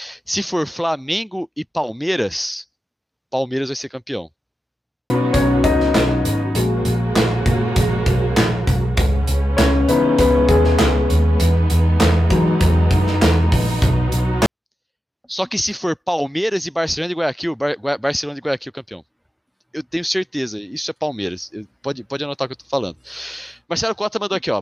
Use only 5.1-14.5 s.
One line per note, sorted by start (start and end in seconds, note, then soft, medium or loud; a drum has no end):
5.10 5.28 B2 medium
5.10 6.53 F#3 medium
5.10 6.58 F#3 soft
5.10 6.51 B3 medium
5.10 6.57 B3 medium
5.10 5.35 C#4 medium
5.10 5.65 D#4 medium
5.10 6.51 D#4 medium
5.10 6.53 F#4 medium
5.10 5.31 B4 medium
5.10 5.33 C#5 medium
5.33 5.59 B1 medium
5.33 5.63 C#4 medium
5.33 5.65 C#5 medium
5.33 kick medium
5.33 closed hi-hat medium
5.64 5.89 C#2 medium
5.64 6.21 D#4 medium
5.64 6.21 D#5 medium
5.64 kick medium
5.64 closed hi-hat medium
5.80 snare soft
5.94 6.19 B1 medium
5.94 snare loud
5.94 clap medium
5.94 closed hi-hat medium
6.24 6.49 G#1 medium
6.24 closed hi-hat medium
6.54 6.80 A#1 medium
6.54 8.95 C#3 medium
6.54 8.95 G#3 medium
6.54 8.94 G#3 soft
6.54 8.94 A#3 medium
6.54 8.94 A#3 soft
6.54 8.95 F#4 medium
6.54 8.94 F#4 soft
6.54 closed hi-hat medium
6.85 7.10 A#1 medium
6.85 closed hi-hat medium
7.15 7.40 A#1 medium
7.15 snare loud
7.15 clap medium
7.15 closed hi-hat medium
7.46 7.71 A#2 medium
7.46 kick medium
7.46 closed hi-hat medium
7.76 8.01 A#1 medium
7.76 kick medium
7.76 closed hi-hat loud
8.06 8.31 B1 medium
8.06 kick medium
8.06 closed hi-hat medium
8.37 8.62 A#1 medium
8.37 snare loud
8.37 clap medium
8.37 closed hi-hat medium
8.67 8.92 B1 medium
8.67 kick medium
8.67 closed hi-hat medium
8.97 9.22 C#2 medium
8.97 11.37 C#3 medium
8.97 13.78 G#3 medium
8.97 14.46 B3 medium
8.97 11.37 C#4 medium
8.97 kick loud
8.97 closed hi-hat medium
9.27 9.52 C#2 medium
9.27 closed hi-hat medium
9.57 9.83 C#2 medium
9.57 9.86 C#4 medium
9.57 9.89 C#5 medium
9.57 snare medium
9.57 clap medium
9.57 closed hi-hat medium
9.88 10.13 C#3 medium
9.88 10.29 E3 medium
9.88 10.17 B3 medium
9.88 10.29 D#4 medium
9.88 10.17 B4 medium
9.88 closed hi-hat medium
10.19 10.43 C#2 medium
10.19 10.48 B3 medium
10.19 10.47 B4 medium
10.19 kick medium
10.19 closed hi-hat loud
10.49 10.74 D#2 medium
10.49 11.06 G#3 medium
10.49 11.05 G#4 medium
10.49 kick medium
10.49 closed hi-hat medium
10.64 snare soft
10.79 11.04 C#2 medium
10.79 snare loud
10.79 clap medium
10.79 closed hi-hat medium
11.10 11.34 D#2 medium
11.10 closed hi-hat medium
11.39 11.64 E2 medium
11.39 13.79 E3 medium
11.39 14.46 D#4 medium
11.39 closed hi-hat medium
11.70 11.95 E2 medium
11.70 closed hi-hat medium
12.00 12.25 E2 medium
12.00 snare loud
12.00 clap medium
12.00 closed hi-hat medium
12.30 12.55 E3 medium
12.30 13.77 F#3 medium
12.30 13.78 G#3 soft
12.30 13.78 D#4 medium
12.30 kick medium
12.30 closed hi-hat medium
12.61 12.86 E2 medium
12.61 kick medium
12.61 closed hi-hat medium
12.91 13.16 F#2 medium
12.91 kick medium
12.91 closed hi-hat medium
13.07 snare soft
13.22 13.46 E2 medium
13.22 snare loud
13.22 clap medium
13.22 closed hi-hat medium
13.52 13.77 A#1 medium
13.52 kick medium
13.52 open hi-hat medium
13.81 14.07 B1 medium
13.81 14.46 F#3 medium
13.81 14.46 F#4 medium
13.81 kick loud
13.81 closed hi-hat loud
14.12 14.37 B1 medium
14.12 closed hi-hat medium
14.42 14.46 B1 medium
14.42 14.46 C#5 medium
14.42 snare loud
14.42 clap medium
14.42 closed hi-hat medium